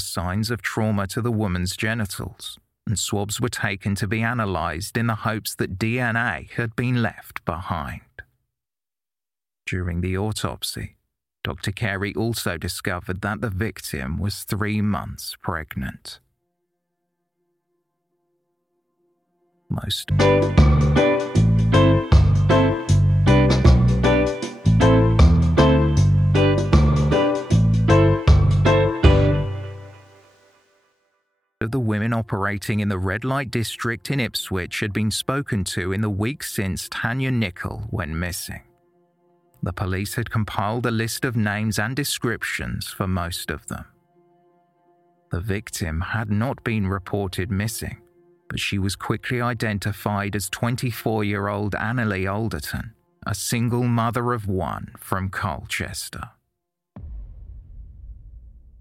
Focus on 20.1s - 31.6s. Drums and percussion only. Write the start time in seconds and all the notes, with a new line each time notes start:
20.19 cross-stick, closed hi-hat
20.42 closed hi-hat, high bongo
20.57 kick, cross-stick, closed hi-hat, high bongo
20.81 closed hi-hat
20.96 closed hi-hat, low bongo
21.19 closed hi-hat
21.35 closed hi-hat, high bongo
21.58 closed hi-hat
21.74 closed hi-hat
22.12 kick, cross-stick, closed hi-hat
22.35 closed hi-hat
22.50 closed hi-hat, high bongo, low bongo
22.88 closed hi-hat
23.27 closed hi-hat
23.49 cross-stick, closed hi-hat, high bongo
23.65 kick, cross-stick, closed hi-hat, high bongo
23.88 closed hi-hat
24.04 closed hi-hat, low bongo
24.26 closed hi-hat
24.42 closed hi-hat, high bongo
24.65 closed hi-hat
24.81 closed hi-hat
25.19 kick, cross-stick, closed hi-hat
25.42 closed hi-hat
25.58 cross-stick, closed hi-hat, high bongo, low bongo
25.96 closed hi-hat
26.35 closed hi-hat
26.57 closed hi-hat, high bongo
26.72 kick, cross-stick, closed hi-hat, high bongo
26.96 closed hi-hat
27.12 closed hi-hat, low bongo
27.35 closed hi-hat
27.50 closed hi-hat, high bongo
27.73 closed hi-hat
27.89 closed hi-hat
28.27 kick, cross-stick, closed hi-hat
28.50 closed hi-hat
28.66 closed hi-hat, high bongo, low bongo
29.04 kick, floor tom, china, high bongo